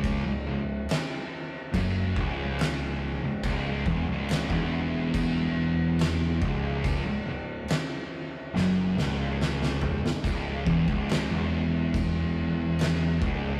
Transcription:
<<
  \new Staff \with { instrumentName = "Distorted electric guitar" } { \clef bass \time 4/4 \key cis \minor \tempo 4 = 71 cis,16 cis,16 cis,8 r4 fis,8 cis,4~ cis,16 cis,16 | cis,8 e,16 cis,8 e,2~ e,16 cis,8~ | cis,16 cis,16 cis,8 r4 fis,8 cis,4~ cis,16 cis,16 | cis,8 e,16 cis,8 e,2~ e,16 cis,8 | }
  \new Staff \with { instrumentName = "Distorted electric guitar" } { \clef bass \time 4/4 \key cis \minor cis,16 cis,16 cis,8 r4 fis,8 cis,4~ cis,16 cis,16 | cis,8 e,16 cis,8 e,2~ e,16 cis,8~ | cis,16 cis,16 cis,8 r4 fis,8 cis,4~ cis,16 cis,16 | cis,8 e,16 cis,8 e,2~ e,16 cis,8 | }
  \new Staff \with { instrumentName = "Picked electric bass" } { \clef bass \time 4/4 \key cis \minor cis,,16 cis,,16 cis,,8 r4 fis,,8 cis,,4~ cis,,16 cis,,16 | cis,,8 e,,16 cis,,8 e,,2~ e,,16 cis,,8~ | cis,,16 cis,,16 cis,,8 r4 fis,,8 cis,,4~ cis,,16 cis,,16 | cis,,8 e,,16 cis,,8 e,,2~ e,,16 cis,,8 | }
  \new DrumStaff \with { instrumentName = "Drums" } \drummode { \time 4/4 <cymc bd>4 <cymc sn>4 <cymc bd>8 bd8 <cymc sn>4 | <cymc bd>8 bd8 <cymc sn>16 bd8. <cymc bd>4 <cymc sn>8 bd8 | <cymc bd>4 <cymc sn>4 sn8 sn8 sn16 sn16 tomfh16 sn16 | <cymc bd>8 bd16 bd16 <cymc sn>4 <cymc bd>4 <cymc sn>8 bd8 | }
>>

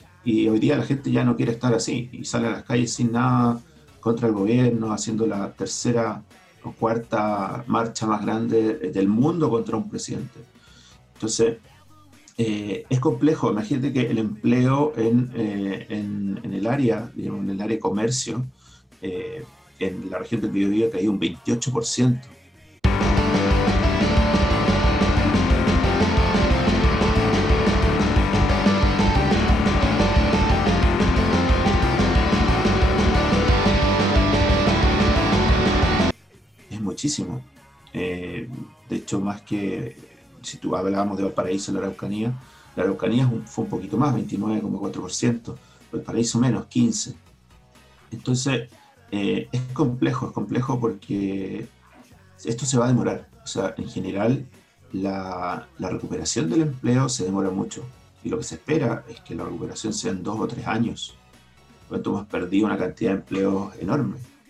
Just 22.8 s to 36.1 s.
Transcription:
<<
  \new Staff \with { instrumentName = "Lead electric guitar" } { \time 4/4 \key g \lydian \tempo 4 = 180 r4 <a a'>8 <b b'>4 <fis' fis''>8 <e' e''>8 <d' d''>8~ | <d' d''>8 <d' d''>4 <d' d''>2 r8 | r4 <g g'>8 <a a'>4 <d' d''>8 <c' c''>8 <a a'>8~ | <a a'>8 <a a'>4 <a a'>2 r8 |
r4 <cis' cis''>8 <d' d''>4 <a' a''>8 <g' g''>8 <fis' fis''>8 | r4 <cis' cis''>8 <d' d''>4 <a' a''>8 <g' g''>8 <f' f''>8 | r4 <a a'>8 <c' c''>4 <g' g''>4 <fis' fis''>8~ | <fis' fis''>2. <d' d''>8 <b b'>8~ |
<b b'>8 <d' d''>4. <e' e''>8 <d' d''>8 <d' d''>8 <e' e''>8 | <fis' fis''>8 <d' d''>8 <e' e''>8 <fis' fis''>4. <fis' fis''>8 <e' e''>8 | }
  \new Staff \with { instrumentName = "Distorted electric guitar" } { \clef bass \time 4/4 \key g \lydian r1 | r1 | r1 | r1 |
r1 | r1 | r1 | r1 |
<g, d g>8 <g, d g>8 <g, d g>8 <g, d g>8 <g, d g>8 <g, d g>8 <g, d g>8 <d, a, d>8 | <d, a, d>8 <d, a, d>8 <d, a, d>8 <d, a, d>8 <d, a, d>8 <d, a, d>8 <d, a, d>8 <f, c f>8 | }
  \new Staff \with { instrumentName = "Overdriven electric guitar" } { \clef bass \time 4/4 \key g \lydian <g, d g>8 <g, d g>8 <g, d g>8 <g, d g>8 <g, d g>8 <g, d g>8 <g, d g>8 <d, a, d>8 | <d, a, d>8 <d, a, d>8 <d, a, d>8 <d, a, d>8 <d, a, d>8 <d, a, d>8 <d, a, d>8 <f, c f>8 | <f, c f>8 <f, c f>8 <f, c f>8 <f, c f>8 <f, c f>8 <f, c f>8 <f, c f>8 <f, c f>8 | <d, a, d>8 <d, a, d>8 <d, a, d>8 <d, a, d>8 <d, a, d>8 <d, a, d>8 <d, a, d>8 <d, a, d>8 |
<g, d g>8 <g, d g>8 <g, d g>8 <g, d g>8 <g, d g>8 <g, d g>8 <g, d g>8 <d, a, d>8 | <d, a, d>8 <d, a, d>8 <d, a, d>8 <d, a, d>8 <d, a, d>8 <d, a, d>8 <d, a, d>8 <f, c f>8 | <f, c f>8 <f, c f>8 <f, c f>8 <f, c f>8 <f, c f>8 <f, c f>8 <f, c f>8 <f, c f>8 | <d, a, d>8 <d, a, d>8 <d, a, d>8 <d, a, d>8 <d, a, d>8 <d, a, d>8 <d, a, d>8 <d, a, d>8 |
<g, d g>8 <g, d g>8 <g, d g>8 <g, d g>8 <g, d g>8 <g, d g>8 <g, d g>8 <d, a, d>8 | <d, a, d>8 <d, a, d>8 <d, a, d>8 <d, a, d>8 <d, a, d>8 <d, a, d>8 <d, a, d>8 <f, c f>8 | }
  \new Staff \with { instrumentName = "Picked electric bass" } { \clef bass \time 4/4 \key g \lydian g,,8 g,,8 g,,8 g,8 g,,8 g,,8 d,,8 d,,8 | d,,8 d,,8 a,,8 fis,,8 d,,8 d,,8 fis,,8 f,,8 | f,,8 f,,8 f,,8 f,8 f,,8 f,,8 c,8 f,,8 | d,,8 d,,8 a,,8 fis,,8 d,,8 d,,8 d,,8 d,,8 |
g,,8 g,,8 g,,8 g,8 g,,8 g,,8 cis,8 d,,8 | d,,8 d,,8 a,,8 fis,,8 d,,8 d,,8 e,,8 f,,8 | f,,8 f,,8 f,,8 f,8 f,,8 f,,8 c,8 f,,8 | d,,8 d,,8 a,,8 fis,,8 d,,8 d,,8 d,,8 d,,8 |
g,,8 g,,8 g,,8 g,8 g,,8 g,,8 d,,8 d,,8 | d,,8 d,,8 a,,8 fis,,8 d,,8 d,,8 e,,8 f,,8 | }
  \new DrumStaff \with { instrumentName = "Drums" } \drummode { \time 4/4 <hho bd>8 sn16 bd16 <hho bd>8 sn8 <hho bd>8 sn16 bd16 <hho bd>8 sn8 | <hho bd>8 sn16 bd16 <hho bd>8 sn8 <hho bd>8 sn16 bd16 <hho bd>8 sn8 | <hho bd>8 sn16 bd16 <hho bd>8 sn8 <hho bd>8 sn16 bd16 <hho bd>8 sn8 | <hho bd>8 sn16 bd16 <hho bd>8 sn8 <hho bd>8 sn16 bd16 <hho bd>8 sn8 |
<hho bd>8 sn16 bd16 <hho bd>8 sn8 <hho bd>8 sn16 bd16 <hho bd>8 sn8 | <hho bd>8 sn16 bd16 <hho bd>8 sn8 <hho bd>8 sn16 bd16 <hho bd>8 sn8 | <hho bd>8 sn16 bd16 <hho bd>8 sn8 <hho bd>8 sn16 bd16 <hho bd>8 sn8 | <hho bd>8 sn16 bd16 <hho bd>8 sn8 <hho bd>8 sn16 bd16 <hho bd>8 sn8 |
<hho bd>8 sn16 bd16 <hho bd>8 sn8 <hho bd>8 sn16 bd16 <hho bd>8 sn8 | <hho bd>8 sn16 bd16 <hho bd>8 sn8 <hho bd>8 sn16 bd16 <hho bd>8 sn8 | }
>>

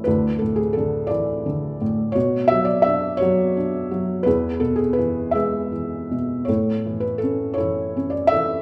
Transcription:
<<
  \new Staff \with { instrumentName = "Felt piano" } { \time 6/8 \key a \major \tempo 4. = 57 << { b'8 a'16 gis'16 a'8 d''4 r8 | cis''8 e''16 d''16 e''8 cis''4. | b'8 a'16 gis'16 b'8 e''4 r8 | cis''8. b'16 a'8 cis''8. d''16 e''8 | } \\ { <d' e'>4. a'4. | fis'4. fis'4. | <e' gis'>4. <gis' b'>4. | <e' a'>4. <e' a'>4 a'8 | } >> }
  \new Staff \with { instrumentName = "Felt piano" } { \clef bass \time 6/8 \key a \major d,8 a,8 d8 e8 d8 a,8 | b,8 fis8 d'8 fis8 d'8 fis8 | e,8 b,8 e8 gis8 e8 b,8 | a,8 e8 cis'8 e8 cis'8 e8 | }
>>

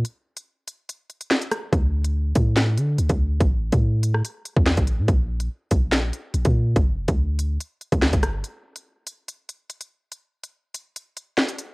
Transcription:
<<
  \new Staff \with { instrumentName = "808-style bass" } { \clef bass \time 4/4 \key g \dorian \tempo 4 = 143 r1 | d,4. a,4 d8 d,16 d,8. | a,,8. a,4~ a,16 r8. e,8 a,,8 a,16 | bes,,4 r8 bes,,4 r8 bes,,16 bes,8. |
g,,8 f,,16 d,4~ d,16 r8. d,8 g,,8. | r1 | r1 | }
  \new DrumStaff \with { instrumentName = "Drums" } \drummode { \time 4/4 hh8. hh16 r8 hh8 hh8 hh16 hh16 <hc sn>16 hh16 <hh ss>8 | <hh bd>8. hh16 r8 <hh bd>8 <hc hh sn>8 hh8 hh16 <hh bd>8. | <hh bd>8. <hh bd>16 r8 hh16 ss16 hh8 hh16 bd16 <hc sn>16 <hh bd>16 hh8 | <hh bd>8. hh16 r8 <hh bd>8 <hc hh sn>8 hh8 hh16 <hh bd>8. |
<hh bd>8. <hh bd>16 r8 hh8 hh8 hh16 <hh bd>16 <hc sn>16 <hh bd>16 <hh ss>8 | hh8. hh16 r8 hh8 hh8 hh8 hh16 hh8. | hh8. hh16 r8 hh8 hh8 hh8 <hc sn>16 hh16 hh8 | }
>>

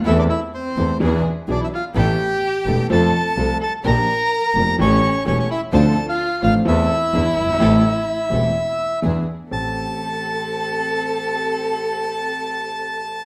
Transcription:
<<
  \new Staff \with { instrumentName = "Bandoneon" } { \time 4/4 \key a \minor \tempo 4 = 127 e''16 d''16 e''8 c''4 r4 d''16 e''16 f''8 | g''2 a''4. a''8 | bes''2 cis''4 cis''16 cis''16 e''8 | a''8. f''8. f''8 e''2~ |
e''2. r4 | a''1~ | a''1 | }
  \new Staff \with { instrumentName = "String section" } { \time 4/4 \key a \minor <c' e' a'>8 r4 <c' e' a'>8 <d' e' gis'>8 r8 <d' e' gis'>8 r8 | <b e' a'>8 r4 <b e' a'>8 <c' f' a'>8 r8 <c' f' a'>8 r8 | <d' g' bes'>8 r4 <d' g' bes'>8 <cis' g' a'>8 r8 <cis' g' a'>8 r8 | <d' f' c''>8 r4 <d' f' c''>8 <c' e' a'>8 r8 <d' e' gis'>8 r8 |
<c' g' a'>8 r4 <c' g' a'>8 r4 <d' e' gis'>8 r8 | <c' g' a'>1~ | <c' g' a'>1 | }
  \new Staff \with { instrumentName = "Violin" } { \time 4/4 \key a \minor e'16 d'16 e'8 c'4 r4 d'16 e'16 f'8 | g'2 a'4. a'8 | bes'2 cis'4 cis'16 cis'16 e'8 | a'8. f'8. f'8 e'2~ |
e'2. r4 | a'1~ | a'1 | }
  \new Staff \with { instrumentName = "Grand piano" } { \time 4/4 \key a \minor <e, e a c' a'>8 r4 <e, e a c' a'>8 <e, e b d' gis'>8 r8 <b,, b, e b d' gis'>8 r8 | <a,, a, e a b a'>8 r4 <e,, e, e a b a'>8 <f, f a c' a'>8 r8 <c, c f a c' a'>8 r8 | <bes,, bes, f bes d' g'>8 r4 <f,, f, f bes d' g'>8 <a,, a, e a cis' g'>8 r8 <e,, e, e a cis' g'>8 r8 | <d, d f c' d' a'>8 r4 <a,, a, f c' d' a'>8 <e, e a c' a'>8 r8 <e, e b d' gis'>8 r32 fis,,32 g,,32 gis,,32 |
<a,, a, e a c' g'>8 r4 <e,, e, e a c' g'>8 r4 <e, e b d' gis'>8 r8 | <a,, c' g' a'>1~ | <a,, c' g' a'>1 | }
  \new Staff \with { instrumentName = "Double bass" } { \clef bass \time 4/4 \key a \minor e,8 r4 e,8 e,8 r8 b,,8 r8 | a,,8 r4 e,,8 f,8 r8 c,8 r8 | bes,,8 r4 f,,8 a,,8 r8 e,,8 r8 | d,8 r4 a,,8 e,8 r8 e,8 g,,8 |
a,,8 r4 e,,8 r4 e,8 r8 | a,,8 r2. r8 | r1 | }
>>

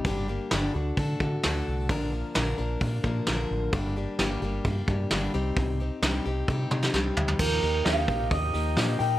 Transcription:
<<
  \new Staff \with { instrumentName = "Clean electric guitar" } { \time 4/4 \key g \minor \tempo 4 = 131 r1 | r1 | r1 | r1 |
bes'4 f''4 ees''4. g''8 | }
  \new Staff \with { instrumentName = "Tonewheel organ" } { \time 4/4 \key g \minor r1 | r1 | r1 | r1 |
<f bes ees' g'>1 | }
  \new Staff \with { instrumentName = "Steel-string acoustic guitar" } { \time 4/4 \key g \minor <g, d g bes d' g'>8 <g bes d' g'>8 <g, d g bes d' g'>8 <d' fis' a'>8 <a d' fis' a'>8 <d' fis' a'>8 <d a d' fis' a'>4 | <bes, d f bes d' bes'>8 <f bes d' bes'>8 <bes, d f bes d' bes'>8 <f bes d' bes'>8 <f bes d' bes'>8 <f bes d' bes'>8 <bes, d f bes d' bes'>4 | <g, d g bes d' g'>8 <g bes d' g'>8 <g, d g bes d' g'>8 <g bes d' g'>8 <g bes d' g'>8 <g bes d' g'>8 <g, d g bes d' g'>8 <c g c' ees' g'>8~ | <c g c' ees' g'>8 <c' ees' g'>8 <c g c' ees' g'>8 <c' ees' g'>8 <g c' ees' g'>8 <c' ees' g'>8 <c g c' ees' g'>4 |
<ees f bes ees' g'>8 <bes ees' g'>8 <f bes ees' g'>4. <bes ees' g'>8 <f bes ees' g'>8 <bes ees' g'>8 | }
  \new Staff \with { instrumentName = "Fingered electric bass" } { \clef bass \time 4/4 \key g \minor g,,4 g,,8 d,8 d8 d8 d,8 c,8 | bes,,4 bes,,8 bes,,8 bes,8 bes,8 bes,,8 a,,8 | g,,4 g,,8 g,,8 g,8 g,8 g,,8 c,8 | c,4 c,8 c,8 c8 c8 c,8 d,8 |
ees,8 ees,8 ees,8 bes,,8 ees,8 ees,8 bes,8 bes,8 | }
  \new DrumStaff \with { instrumentName = "Drums" } \drummode { \time 4/4 <hho bd>4 <hho sn>4 <hho bd>8 bd8 <hho sn>4 | <hho bd>4 <hho sn>4 <hho bd>8 bd8 <hho sn>4 | <hho bd>4 <hho sn>4 <hho bd>8 bd8 <hho sn>4 | <hho bd>4 <hho sn>4 bd8 toml16 sn16 sn8 tomfh16 tomfh16 |
<cymc bd>8 hho8 <hho sn>8 <hho bd>8 <hho bd>8 hho8 <hho sn>8 hho8 | }
>>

